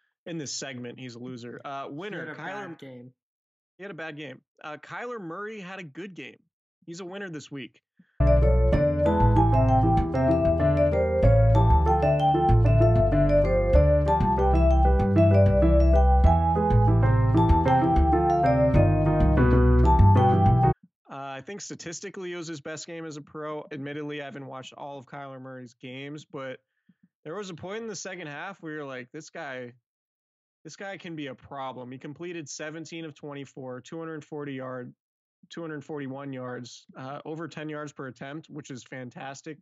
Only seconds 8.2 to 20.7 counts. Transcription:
<<
  \new Staff \with { instrumentName = "Vibraphone" } { \time 4/4 \key c \major \tempo 4 = 192 d''8 des''4 d''4 a''4 gis''8 | e''8 g''4 r8 e''8 e''4. | d''8 c''4 des''4 a''4 g''8 | e''8 g''4 r8 e''8 e''4. |
d''8 c''4 d''4 a''4 g''8 | e''8 g''4 r8 e''8 d''4. | e''8 g''4 aes''2 r8 | r4 a''4 g''2 |
f''8 d''4 ees''2 r8 | r4 a''4 g''2 | }
  \new Staff \with { instrumentName = "Grand piano" } { \time 4/4 \key c \major <d d' d''>8 <f f' a'>4 <d d' d''>4 <gis e' b'>4 <e e' g'>8 | <c c' c''>4 <e e' g'>4 <c c' c''>8 <e e' g'>4 <d d' d''>8~ | <d d' d''>8 <g g' bes'>4 <des des' des''>4 <e e' g'>4 <f f' a'>8 | <d d' d''>4 <f f' a'>4 <d d' d''>8 <f f' a'>4 <d d' d''>8~ |
<d d' d''>8 <f f' g'>4 <d d' d''>4 <f f' g'>4 <g g' b'>8 | <e e' e''>4 <g g' b'>4 <e e' e''>8 <g g' b'>4 <e e' e''>8~ | <e e' e''>8 <g g' b'>4 <e e' e''>4 <gis gis' b'>4 <e e' g'>8 | <c c' c''>4 <e e' g'>4 <c c' c''>8 <e e' g'>4 <f f' a'>8~ |
<f f' a'>8 <c c' c''>4 <ees ees' f'>4 <dis dis' f'>4 <b, b b'>8 | <b, b b'>4 <e e' g'>4 <b, b b'>8 <e e' g'>4 <ees ees' fis'>8 | }
  \new Staff \with { instrumentName = "Upright bass" } { \clef bass \time 4/4 \key c \major b,,4. e,4. a,,4~ | a,,4. e,4. e,4~ | e,4. a,,4. d,4~ | d,4. a,,4. g,,4~ |
g,,4. d,4. c,4~ | c,4. g,4. c,4~ | c,4. e,4. a,,4~ | a,,4. e,4. d,4~ |
d,4. g,,4. c,4~ | c,4. g,4. b,,4 | }
>>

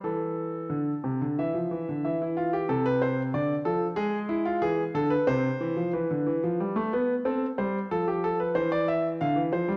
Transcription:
<<
  \new Staff \with { instrumentName = "Grand piano" } { \time 3/4 \key a \minor \tempo 4 = 92 a'2 e''4 | e''16 e'16 f'16 g'16 a'16 b'16 c''8 d''8 a'8 | gis'8 e'16 f'16 gis'8 a'16 b'16 c''4 | b'2 a'8 c''8 |
a'16 g'16 a'16 b'16 c''16 d''16 e''8 f''8 c''8 | }
  \new Staff \with { instrumentName = "Grand piano" } { \clef bass \time 3/4 \key a \minor e4 d8 c16 d16 e16 f16 e16 d16 | e4 c4 d8 f8 | gis4 e8 d8 c8 e16 f16 | e16 d16 e16 f16 g16 a16 b8 c'8 g8 |
f4 e4 d16 e16 f16 g16 | }
>>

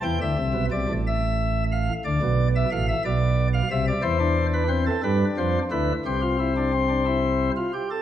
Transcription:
<<
  \new Staff \with { instrumentName = "Pipe organ" } { \time 6/8 \key c \mixolydian \tempo 4. = 60 << { g''16 e''8. d''8 e''4 f''8 | d''8. e''16 f''16 e''16 d''8. f''16 e''16 d''16 | \key c \major c''8. b'16 c''16 a'16 b'8 c''8 b'8 | c''2~ c''8 r8 | } \\ { r2. | r2. | e'16 d'8. c'8 d'4 e'8 | g'16 f'16 e'16 d'16 c'16 d'16 e'8. f'16 g'16 a'16 | } >> }
  \new Staff \with { instrumentName = "Pipe organ" } { \clef bass \time 6/8 \key c \mixolydian <e, e>16 <d, d>16 <c, c>16 <b,, b,>16 <c, c>16 <a,, a,>4.~ <a,, a,>16 | <d, d>16 <b,, b,>8. <a,, a,>8 <b,, b,>4 <c, c>8 | \key c \major <e, e>4. <g, g>8 <f, f>8 <d, d>8 | <c, c>2~ <c, c>8 r8 | }
>>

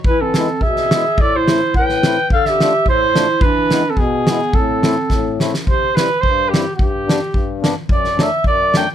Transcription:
<<
  \new Staff \with { instrumentName = "Flugelhorn" } { \time 2/4 \key a \minor \tempo 4 = 107 b'16 a'8. e''4 | d''16 c''8. g''4 | f''16 e''8. c''4 | b'8.~ b'32 a'32 gis'4 |
a'4. r8 | \key c \major c''8 b'8 c''8 g'8 | g'4. r8 | d''8 e''8 d''8 g''8 | }
  \new Staff \with { instrumentName = "Clarinet" } { \time 2/4 \key a \minor e'16 c'8. gis'4 | a'16 e'8. b'4 | a'16 g'8. e'4 | d'8.~ d'32 c'32 b4 |
c'4. r8 | \key c \major r2 | r2 | r2 | }
  \new Staff \with { instrumentName = "Accordion" } { \time 2/4 \key a \minor << { r8 <gis b e'>8 r8 <gis b e'>8 | r8 <a c' e'>8 r8 <a c' e'>8 | r8 <a d' f'>8 r8 <a d' f'>8 | r8 <gis b e'>8 r8 <gis b e'>8 |
r8 <a c' e'>8 r8 <a c' e'>8 | \key c \major r8 <g c' e'>8 r8 <g c' e'>8 | r8 <g b d'>8 r8 <g b d'>8 | r8 <fis a d'>8 r8 <fis a d'>8 | } \\ { e4 b,4 | a,4 a,4 | d4 a,4 | e4 b,4 |
a,4 a,4 | c4 g,4 | g,4 g,4 | fis,4 fis,4 | } >> }
  \new DrumStaff \with { instrumentName = "Drums" } \drummode { \time 2/4 bd8 sn8 bd16 sn16 sn8 | bd8 sn8 bd16 sn16 sn8 | bd16 sn16 sn8 bd8 sn8 | bd8 sn8 bd8 sn8 |
bd8 sn8 <bd sn>8 sn16 sn16 | bd8 sn8 bd8 sn8 | bd8 sn8 bd8 sn8 | bd16 sn16 sn8 bd8 sn8 | }
>>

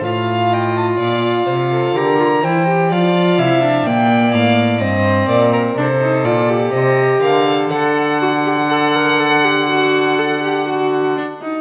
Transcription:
<<
  \new Staff \with { instrumentName = "Violin" } { \time 4/4 \key d \phrygian \tempo 4 = 62 f''8 g''16 a''16 f''4 bes''8 g''8 f''4 | g''8 f''8 ees''8 d''16 bes'16 c''8 d''8 ees''8 f''8 | fis''2.~ fis''8 r8 | }
  \new Staff \with { instrumentName = "Violin" } { \time 4/4 \key d \phrygian f''8 ees''8 d''8 c''16 a'16 bes'8 c''8 d''8 e''8 | d''4 c''8 bes'8 a'4 c''8 bes'16 a'16 | fis''2.~ fis''8 r8 | }
  \new Staff \with { instrumentName = "Viola" } { \time 4/4 \key d \phrygian f'2 g'16 f'16 e'16 g'16 f'8 e'16 d'16 | bes4 c'4 d'16 ees'16 f'16 g'4~ g'16 | a'8 fis'16 g'16 a'16 bes'16 a'16 g'16 fis'8 a'16 g'16 fis'8 d'16 ees'16 | }
  \new Staff \with { instrumentName = "Cello" } { \clef bass \time 4/4 \key d \phrygian a,4 bes,8 c8 d8 e8 f8 c8 | bes,8 a,8 g,8 bes,8 c8 bes,8 c8 d8 | d2.~ d8 r8 | }
>>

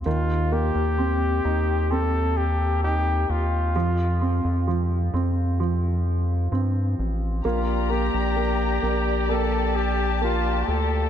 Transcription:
<<
  \new Staff \with { instrumentName = "String section" } { \time 4/4 \key bes \major \tempo 4 = 65 << { r1 | r1 | bes''2 a''2 | } \\ { r1 | r1 | <g' d''>1 | } >> }
  \new Staff \with { instrumentName = "Flugelhorn" } { \time 4/4 \key bes \major f'8 g'4. a'8 g'8 g'8 f'8~ | f'4 r2. | f'8 g'4. a'8 g'8 f'8 a'8 | }
  \new Staff \with { instrumentName = "Grand piano" } { \time 4/4 \key bes \major ees8 bes8 c'8 ees'8 c'4 ees'4 | f8 c'8 f8 c'8 f4 c'4 | bes8 bes8 bes8 bes8 bes4 bes4 | }
  \new Staff \with { instrumentName = "Analog synth bass" } { \clef bass \time 4/4 \key bes \major ees,8. ees,8. ees,2 ees,8 | f,8. f,8. f,4. g,8 a,,8 | bes,,8. bes,,8. bes,,2 d,8 | }
>>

